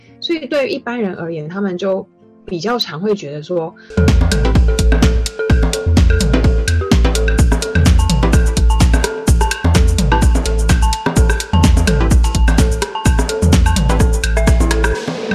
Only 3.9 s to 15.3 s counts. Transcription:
3.97 sub bass E2, synth bell A4, mid tom, ride
4.08 kick, snare, ride
4.21 low bongo
4.32 sub bass A1, synth bell A4, closed hi-hat, mid tom, ride, high woodblock
4.45 synth stab C4 E4 G4 B4, ride
4.55 kick, ride
4.68 synth bell A4
4.79 sub bass A1, kick, closed hi-hat, ride
4.92 low bongo, high woodblock
5.02 synth bell A4, kick, snare, ride
5.16 sub bass A1
5.26 closed hi-hat, ride
5.39 synth bell A4
5.50 sub bass A1, kick, ride, high woodblock
5.63 low bongo
5.73 synth bell A4, closed hi-hat, ride
5.86 sub bass E2
5.97 kick, snare, ride
6.10 synth bell A4, high woodblock
6.20 sub bass A1, closed hi-hat, mid tom, ride
6.33 synth stab C4 E4 G4 B4, snare, low bongo
6.44 synth bell A4, kick, ride
6.68 sub bass E2, snare, closed hi-hat, ride, high woodblock
6.81 synth bell G4
6.91 kick, snare, ride
7.05 sub bass A1, synth stab C4 E4 G4 B4, low bongo
7.15 synth bell A4, closed hi-hat, ride
7.28 high woodblock
7.39 sub bass A1, kick, ride, cabasa
7.52 cross-stick, low bongo, cabasa
7.62 synth bell A4, closed hi-hat, ride
7.75 sub bass E2, mid tom, ride, high woodblock
7.86 kick, snare, ride, cabasa
7.99 synth bell A5, cabasa
8.09 sub bass A1, closed hi-hat, mid tom, ride
8.23 synth stab C4 E4 G4 B4, ride, low bongo
8.33 synth bell A4, kick, ride, cabasa, high woodblock
8.46 cabasa
8.57 sub bass A1, kick, closed hi-hat, ride
8.70 synth bell A5, cabasa
8.80 kick, snare, ride, cabasa
8.93 sub bass A1, low bongo, cabasa, high woodblock
9.04 synth bell A4, cross-stick, closed hi-hat, ride
9.28 sub bass A1, kick, ride, cabasa
9.41 synth bell A5, cross-stick, cabasa
9.51 closed hi-hat, ride, high woodblock
9.64 sub bass E2, low bongo
9.75 synth bell A4, kick, snare, ride, cabasa
9.88 cabasa
9.98 sub bass A1, closed hi-hat, mid tom, ride
10.12 synth stab C4 E4 G4 B4, synth bell A5, snare, high woodblock
10.22 kick, ride, cabasa
10.35 low bongo, cabasa
10.46 sub bass A1, synth bell A4, snare, closed hi-hat, ride
10.59 cabasa
10.69 kick, snare, ride, cabasa, high woodblock
10.82 sub bass A1, synth bell A5, cabasa
10.93 closed hi-hat, ride
11.06 cross-stick, low bongo
11.16 sub bass A1, synth bell A4, kick, ride, cabasa
11.30 cross-stick, cabasa, high woodblock
11.40 closed hi-hat, ride
11.53 sub bass E2, synth bell A5, mid tom, ride
11.64 kick, snare, ride, cabasa
11.77 low bongo, cabasa
11.87 sub bass A1, synth bell A4, closed hi-hat, mid tom, ride, high woodblock
12.00 synth stab C4 E4 G4 B4
12.11 kick, ride, cabasa
12.24 synth bell A5, ride, cabasa
12.35 sub bass A1, kick, closed hi-hat
12.48 ride, low bongo, cabasa, high woodblock
12.58 synth bell A4, kick, snare, ride, cabasa
12.71 sub bass A1, cabasa
12.82 cross-stick, closed hi-hat, ride
12.95 synth bell A5
13.06 sub bass A1, kick, ride, cabasa, high woodblock
13.19 cross-stick, low bongo, cabasa
13.29 synth bell A4, closed hi-hat, ride
13.42 sub bass E2, mid tom, cabasa
13.53 kick, snare, ride, cabasa
13.66 synth bell A5, cabasa, high woodblock
13.76 sub bass A1, closed hi-hat, mid tom, ride
13.89 synth stab C4 E4 G4 B4, snare, low bongo, cabasa
14.00 synth bell A4, kick, cross-stick, ride, cabasa
14.13 cabasa
14.24 sub bass A1, closed hi-hat, ride, high woodblock
14.37 synth bell E5, cross-stick, cabasa
14.47 kick, cross-stick, snare, closed hi-hat, ride, cabasa
14.60 sub bass A1, synth bell E4, low bongo, cabasa
14.71 synth bell A4, cross-stick, snare, closed hi-hat, ride
14.84 synth bell A4, cross-stick, cabasa, high woodblock
14.94 sub bass A1, downlifter
15.08 low bongo
15.18 synth bell A4

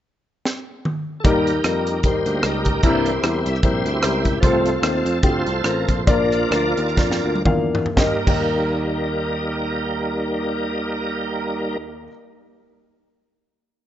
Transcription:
0.45 snare
0.85 mid tom
1.20 tonewheel organ G3 A4, upright piano G3
1.24 picked electric bass D#2, upright piano D#3 A#3 D#4 A#4, tonewheel organ A#3 D#4 G4 A#4, kick, closed hi-hat
1.47 closed hi-hat
1.64 picked electric bass F2, upright piano G3 A#3 D#4 A#4, cross-stick, closed hi-hat
1.87 closed hi-hat
2.03 picked electric bass D#2, upright piano G3 A#3 D#4 A#4, tonewheel organ D#4 G4 C5, kick, closed hi-hat
2.26 picked electric bass D2, tonewheel organ G3 A#3 D#4, closed hi-hat
2.43 picked electric bass C#2, upright piano G3 A#3 D#4 A#4, tonewheel organ D#4 G4 A#4, cross-stick, closed hi-hat
2.65 kick, closed hi-hat
2.83 picked electric bass C2, upright piano C3 G3 C4 E4 A#4, tonewheel organ E3 A#3 D4 E4 G4, kick, closed hi-hat
2.87 tonewheel organ C5
3.06 cross-stick, closed hi-hat
3.23 picked electric bass E2, upright piano G3 C4 E4 A#4, cross-stick, closed hi-hat
3.46 picked electric bass C2, tonewheel organ E5, closed hi-hat
3.55 cross-stick
3.63 picked electric bass A#1, upright piano G3 C4 E4 A#4, tonewheel organ E4 G4 C5, kick, closed hi-hat
3.86 picked electric bass D2, tonewheel organ E4 G4 C5, closed hi-hat
4.02 picked electric bass C#2, upright piano G3 C4 E4 A#4, cross-stick, closed hi-hat
4.25 kick, closed hi-hat
4.40 picked electric bass C2, upright piano C3 A3 C4 F4 C5, tonewheel organ F3 A3 C4 F4 A4, kick, closed hi-hat
4.66 cross-stick, closed hi-hat
4.82 picked electric bass D#2, upright piano A3 C4 F4 C5, cross-stick, closed hi-hat
5.05 picked electric bass F2, closed hi-hat
5.22 picked electric bass D2, upright piano A3 C4 F4 G4, tonewheel organ F4 A4 C5, kick, closed hi-hat
5.46 picked electric bass C2, closed hi-hat
5.64 picked electric bass A1, upright piano A3 C4 F4 C5, tonewheel organ A#4, cross-stick, closed hi-hat
5.88 picked electric bass A#1, tonewheel organ C5, kick, closed hi-hat
6.06 picked electric bass A#1, upright piano A#2 A#3 D4 F4 D5, tonewheel organ F3 A#3 D4 F4 A#4 D5, kick, closed hi-hat
6.32 cross-stick, closed hi-hat
6.51 picked electric bass D2, upright piano A#3 D4 F4 A#4, cross-stick, closed hi-hat
6.77 picked electric bass D#2, closed hi-hat
6.88 cross-stick
6.97 picked electric bass F2, upright piano A#3 D4 F4 D5, kick, snare
7.11 snare
7.25 picked electric bass D2
7.35 high tom
7.45 picked electric bass E2, upright piano A#3 D4 F4 F5, kick, mid tom
7.75 floor tom
7.86 floor tom
7.94 picked electric bass D#2, upright piano D#2 A#3 D#4 G4, tonewheel organ G3 A#3 D#4 A#4, kick, snare
8.00 upright piano D#5
8.24 picked electric bass D#2, upright piano D#2 A#3 D#4 G4, kick, crash
8.29 upright piano D#5

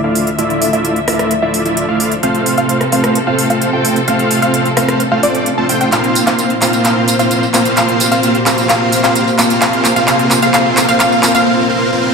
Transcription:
Already playing: string section D2 D3 F3 E5, riser
0.04 supersaw synth A3 E4 F4 D5 F5, synth pluck F5
0.15 open hi-hat
0.27 closed hi-hat
0.38 supersaw synth A3 E4 F4 D5 E5, synth pluck E5, closed hi-hat
0.50 closed hi-hat
0.62 open hi-hat
0.73 supersaw synth A3 E4 F4 D5 E5, synth pluck E5, closed hi-hat
0.85 closed hi-hat
0.96 closed hi-hat
1.08 supersaw synth A3 E4 F4 D5 E5, synth pluck E5, cross-stick, open hi-hat
1.19 cross-stick, closed hi-hat
1.31 closed hi-hat
1.42 supersaw synth A3 E4 F4 D5 E5, synth pluck E5
1.54 open hi-hat
1.65 supersaw synth A3 E4 F4 D5 E5, synth pluck E5, closed hi-hat
1.77 closed hi-hat
1.88 supersaw synth A3 E4 F4 D5 F5, synth pluck F5
2.00 open hi-hat
2.12 closed hi-hat
2.23 string section C3 C4 A4, supersaw synth A3 C4 F4 C5 F5, synth pluck F5, closed hi-hat
2.35 closed hi-hat
2.46 open hi-hat
2.58 supersaw synth A3 C4 F4 C5 F5, synth pluck F5, closed hi-hat
2.69 closed hi-hat
2.81 cross-stick, closed hi-hat
2.92 supersaw synth A3 C4 F4 C5 F5, synth pluck F5, open hi-hat
3.04 cross-stick, closed hi-hat
3.15 closed hi-hat
3.27 supersaw synth A3 C4 F4 C5 F5, synth pluck F5
3.39 open hi-hat
3.50 supersaw synth A3 C4 F4 C5 F5, synth pluck F5, closed hi-hat
3.62 closed hi-hat
3.73 supersaw synth A3 C4 F4 C5 G5, synth pluck G5
3.85 open hi-hat
3.96 closed hi-hat
4.08 supersaw synth A3 C4 F4 C5 F5, synth pluck F5, closed hi-hat
4.19 closed hi-hat
4.31 open hi-hat
4.42 supersaw synth A3 C4 F4 C5 F5, synth pluck F5, closed hi-hat
4.54 closed hi-hat
4.65 closed hi-hat
4.77 supersaw synth A3 C4 F4 C5 F5, synth pluck F5, cross-stick, open hi-hat
4.88 cross-stick, closed hi-hat
5.00 closed hi-hat
5.12 supersaw synth A3 C4 F4 C5 F5, synth pluck F5
5.23 supersaw synth A3 C4 F4 C5 D5, synth pluck D5, open hi-hat
5.35 closed hi-hat
5.46 closed hi-hat
5.58 supersaw synth A3 C4 F4 C5 A5, synth pluck A5
5.69 supersaw synth A3 C4 F4 C5 G5, synth pluck G5, open hi-hat
5.81 supersaw synth A3 C4 F4 C5 G5, synth pluck G5, closed hi-hat
5.92 string section A#2 A#3 C5, supersaw synth A#3 C4 F4 C5 F5, synth pluck F5, clap, closed hi-hat, tambourine
6.04 closed hi-hat
6.15 open hi-hat, tambourine
6.27 supersaw synth A#3 C4 F4 C5 F5, synth pluck F5, clap, closed hi-hat, tambourine
6.39 closed hi-hat, tambourine
6.50 closed hi-hat
6.62 supersaw synth A#3 C4 F4 C5 F5, synth pluck F5, clap, open hi-hat, tambourine
6.73 closed hi-hat, tambourine
6.85 supersaw synth A#3 C4 F4 C5 F5, synth pluck F5, clap, closed hi-hat, tambourine
7.08 open hi-hat, tambourine
7.19 supersaw synth A#3 C4 F4 C5 F5, synth pluck F5, closed hi-hat, tambourine
7.31 closed hi-hat, tambourine
7.43 tambourine
7.54 supersaw synth A#3 C4 F4 C5 F5, synth pluck F5, clap, open hi-hat, tambourine
7.65 closed hi-hat, tambourine
7.77 supersaw synth A#3 C4 F4 C5 F5, string section G4, synth pluck F5, clap, closed hi-hat, tambourine
7.88 closed hi-hat
8.00 open hi-hat, tambourine
8.12 supersaw synth A#3 C4 F4 C5 F5, synth pluck F5, closed hi-hat, tambourine
8.23 closed hi-hat, tambourine
8.35 closed hi-hat
8.46 supersaw synth A#3 C4 F4 C5 F5, synth pluck F5, clap, open hi-hat, tambourine
8.58 closed hi-hat, tambourine
8.69 supersaw synth A#3 C4 F4 C5 F5, synth pluck F5, clap, closed hi-hat, tambourine
8.92 open hi-hat, tambourine
9.04 supersaw synth A#3 C4 F4 C5 F5, synth pluck F5, clap, closed hi-hat, tambourine
9.15 closed hi-hat, tambourine
9.28 tambourine
9.39 supersaw synth A#3 C4 F4 C5 F5, synth pluck F5, clap, open hi-hat, tambourine
9.50 closed hi-hat, tambourine
9.62 string section C3 F4, supersaw synth A#3 C4 F4 C5 F5, synth pluck F5, clap, closed hi-hat, tambourine
9.73 closed hi-hat
9.85 clap, open hi-hat, tambourine
9.96 supersaw synth A#3 C4 F4 C5 F5, synth pluck F5, closed hi-hat, tambourine
10.08 supersaw synth A#3 C4 F4 C5 F5, synth pluck F5, clap, closed hi-hat, tambourine
10.19 closed hi-hat
10.31 clap, open hi-hat, tambourine
10.42 supersaw synth A#3 C4 F4 C5 F5, synth pluck F5, closed hi-hat, tambourine
10.54 supersaw synth A#3 C4 F4 C5 F5, synth pluck F5, clap, closed hi-hat, tambourine
10.77 clap, open hi-hat, tambourine
10.89 supersaw synth A#3 C4 F4 C5 F5, synth pluck F5, closed hi-hat, tambourine
11.00 supersaw synth A#3 C4 F4 C5 F5, synth pluck F5, clap, closed hi-hat, tambourine
11.12 tambourine
11.23 clap, open hi-hat, tambourine
11.35 supersaw synth A#3 C4 F4 C5 F5, synth pluck F5, closed hi-hat, tambourine
11.46 supersaw synth A#3 C4 F4 C5 F5
11.70 supersaw synth A#3 C4 F4 C5 F5
11.93 supersaw synth A#3 C4 F4 C5 F5

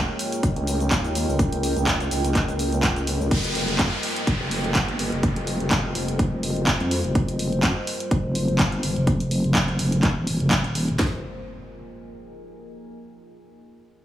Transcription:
Already playing: analog synth pad G#3 F4 C#5, ambient pad F4 A#4 D#5 G5
0.19 open hi-hat, shaker
0.32 closed hi-hat, shaker
0.43 kick, closed hi-hat, shaker
0.56 wobble bass C#2, closed hi-hat
0.67 open hi-hat, shaker
0.80 closed hi-hat, shaker
0.91 wobble bass D#2, kick, clap, closed hi-hat, shaker
1.04 closed hi-hat, shaker
1.15 open hi-hat, shaker
1.28 wobble bass C#2, shaker
1.39 kick, closed hi-hat, shaker
1.52 closed hi-hat
1.63 open hi-hat, shaker
1.76 wobble bass C#2, closed hi-hat, shaker
1.87 kick, clap, closed hi-hat, shaker
2.00 closed hi-hat, shaker
2.11 wobble bass C#2, open hi-hat, shaker
2.24 closed hi-hat, shaker
2.35 kick, clap, closed hi-hat, shaker
2.48 wobble bass C#2, closed hi-hat, shaker
2.59 open hi-hat, shaker
2.72 closed hi-hat, shaker
2.83 wobble bass C#2, kick, clap, closed hi-hat, shaker
2.96 closed hi-hat, shaker
3.07 open hi-hat, shaker
3.20 wobble bass C#2, shaker
3.31 wobble bass F1, analog synth pad G3 F4 C5, kick, closed hi-hat, crash, downlifter
3.44 closed hi-hat
3.55 open hi-hat
3.68 closed hi-hat
3.79 wobble bass F2, kick, clap, closed hi-hat
4.03 open hi-hat
4.16 closed hi-hat
4.27 kick, closed hi-hat
4.40 wobble bass F1
4.51 open hi-hat
4.64 closed hi-hat
4.75 wobble bass G1, kick, clap, closed hi-hat
4.88 closed hi-hat
4.99 open hi-hat
5.12 wobble bass F1, closed hi-hat
5.23 kick, closed hi-hat
5.36 closed hi-hat
5.47 open hi-hat
5.60 wobble bass F1, closed hi-hat
5.71 kick, clap, closed hi-hat
5.95 wobble bass F1, open hi-hat
6.08 closed hi-hat
6.19 kick, closed hi-hat
6.43 wobble bass F1, open hi-hat
6.56 closed hi-hat
6.67 kick, clap, closed hi-hat
6.80 wobble bass F2, closed hi-hat
6.91 open hi-hat
7.04 wobble bass F1, closed hi-hat
7.15 wobble bass F1, kick, closed hi-hat
7.28 closed hi-hat
7.39 open hi-hat
7.52 closed hi-hat
7.63 wobble bass F2, kick, clap, closed hi-hat
7.87 open hi-hat
8.00 closed hi-hat
8.11 kick, closed hi-hat
8.24 wobble bass F1
8.35 open hi-hat
8.48 closed hi-hat
8.59 wobble bass G1, kick, clap, closed hi-hat
8.72 closed hi-hat
8.83 open hi-hat
8.96 wobble bass F1, closed hi-hat
9.07 kick, closed hi-hat
9.20 closed hi-hat
9.31 open hi-hat
9.44 wobble bass F1, closed hi-hat
9.55 kick, clap, closed hi-hat
9.68 closed hi-hat
9.79 wobble bass F1, open hi-hat
9.92 closed hi-hat
10.03 wobble bass D#1, kick, clap, closed hi-hat
10.27 open hi-hat
10.40 wobble bass F1, closed hi-hat
10.51 kick, clap, closed hi-hat
10.64 wobble bass D#1, closed hi-hat
10.75 open hi-hat
10.88 closed hi-hat
10.99 wobble bass F1, analog synth pad G#3 F4 C5, ambient pad F4, kick, snare, clap, impact
11.07 ambient pad A#4
11.15 ambient pad D#5
11.21 ambient pad G#5

